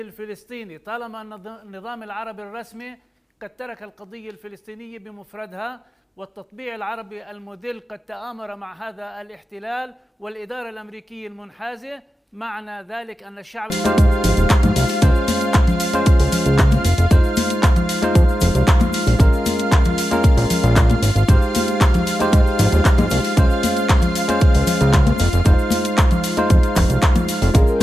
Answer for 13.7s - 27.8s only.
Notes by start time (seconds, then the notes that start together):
Already playing: G#3 D#4 F4 G4 C5 F5
13.72 open hi-hat, shaker
13.84 G#3 D#4 G4 C5, closed hi-hat, high conga, shaker
13.98 G#2, kick, closed hi-hat, shaker
14.11 shaker
14.24 G#1, open hi-hat, low conga, shaker
14.37 D#1, closed hi-hat, shaker
14.50 kick, clap, closed hi-hat, shaker
14.63 G#2, closed hi-hat, high conga, low conga, shaker
14.76 C2, open hi-hat, shaker
14.88 open hi-hat, shaker
15.01 C#2 G#3 C#4 F4 C5, kick, closed hi-hat, shaker
15.15 shaker
15.28 open hi-hat, high conga, shaker
15.41 closed hi-hat, shaker
15.53 kick, clap, closed hi-hat, shaker
15.67 closed hi-hat, low conga, shaker
15.80 open hi-hat, shaker
15.93 G#3 C#4 F4 C5, closed hi-hat, high conga, shaker
16.06 C#2, kick, closed hi-hat, shaker
16.20 C#2, open hi-hat, shaker
16.32 open hi-hat, low conga, shaker
16.45 C#2, closed hi-hat, shaker
16.58 kick, clap, closed hi-hat, shaker
16.71 closed hi-hat, high conga, shaker
16.84 F1, open hi-hat, shaker
16.98 F1, closed hi-hat, shaker
17.11 F1 G#3 D#4 F4 C5, kick, closed hi-hat, shaker
17.24 shaker
17.36 open hi-hat, high conga, shaker
17.50 closed hi-hat, shaker
17.63 kick, clap, closed hi-hat, shaker
17.76 closed hi-hat, low conga, shaker
17.89 open hi-hat, shaker
18.02 G#3 D#4 F4 C5, closed hi-hat, high conga, shaker
18.15 F2, kick, closed hi-hat, shaker
18.29 shaker
18.41 F1, open hi-hat, low conga, shaker
18.55 C2, closed hi-hat, shaker
18.67 kick, clap, closed hi-hat, shaker
18.80 closed hi-hat, high conga, low conga, shaker
18.93 open hi-hat, shaker
19.06 A#1, open hi-hat, shaker
19.19 A#1 G#3 C#4 F4 A#4 F5, kick, closed hi-hat, shaker
19.33 shaker
19.46 open hi-hat, high conga, shaker
19.59 closed hi-hat, shaker
19.71 kick, clap, closed hi-hat, shaker
19.84 closed hi-hat, low conga, shaker
19.98 open hi-hat, shaker
20.11 G#3 C#4 F4 A#4, closed hi-hat, high conga, shaker
20.24 A#1, kick, closed hi-hat, shaker
20.37 A#1, open hi-hat, shaker
20.50 open hi-hat, low conga, shaker
20.63 A#1, closed hi-hat, shaker
20.76 kick, clap, closed hi-hat, shaker
20.90 closed hi-hat, high conga, shaker
21.02 G#1, open hi-hat, shaker
21.15 G#1, closed hi-hat, shaker
21.28 G#1 G#3 D#4 G4 C5, kick, closed hi-hat, shaker
21.42 shaker
21.55 open hi-hat, high conga, shaker
21.68 closed hi-hat, shaker
21.81 kick, clap, closed hi-hat, shaker
21.94 closed hi-hat, low conga, shaker
22.07 open hi-hat, shaker
22.20 G#3 D#4 G4 C5, closed hi-hat, high conga, shaker
22.33 G#2, kick, closed hi-hat, shaker
22.47 shaker
22.59 G#1, open hi-hat, low conga, shaker
22.72 D#1, closed hi-hat, shaker
22.85 kick, clap, closed hi-hat, shaker
22.98 G#2, closed hi-hat, high conga, low conga, shaker
23.10 C2, open hi-hat, shaker
23.24 open hi-hat, shaker
23.37 C#2 G#3 C#4 F4 C5, kick, closed hi-hat, shaker
23.50 shaker
23.63 open hi-hat, high conga, shaker
23.77 closed hi-hat, shaker
23.89 kick, clap, closed hi-hat, shaker
24.02 closed hi-hat, low conga, shaker
24.15 open hi-hat, shaker
24.28 G#3 C#4 F4 C5, closed hi-hat, high conga, shaker
24.40 C#2, kick, closed hi-hat, shaker
24.54 C#2, open hi-hat, shaker
24.67 open hi-hat, low conga, shaker
24.81 C#2, closed hi-hat, shaker
24.93 kick, clap, closed hi-hat, shaker
25.07 closed hi-hat, high conga, shaker
25.18 F1, open hi-hat, shaker
25.33 F1, closed hi-hat, shaker
25.45 F1 G#3 D#4 F4 C5, kick, closed hi-hat, shaker
25.59 shaker
25.70 open hi-hat, high conga, shaker
25.85 closed hi-hat, shaker
25.98 kick, clap, closed hi-hat, shaker
26.11 closed hi-hat, low conga, shaker
26.24 open hi-hat, shaker
26.37 G#3 D#4 F4 C5, closed hi-hat, high conga, shaker
26.50 F2, kick, closed hi-hat, shaker
26.63 closed hi-hat, shaker
26.76 F1, kick, clap, open hi-hat, low conga, shaker
26.89 C2, closed hi-hat, shaker
27.02 kick, clap, closed hi-hat, shaker
27.15 closed hi-hat, high conga, low conga, shaker
27.29 open hi-hat, shaker
27.42 F1, open hi-hat, shaker
27.54 A#1 G#3 C#4 F4 G#4 A#4 G5, kick, closed hi-hat, shaker
27.67 A#4, shaker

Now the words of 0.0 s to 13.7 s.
الفلسطيني. طالما النظام العربي الرسمي قد ترك القضية الفلسطينية بمفردها والتطبيع العربي المذل قد تآمر مع هذا الاحتلال والإدارة الأمريكية المنحازة. معنى ذلك أن الشعب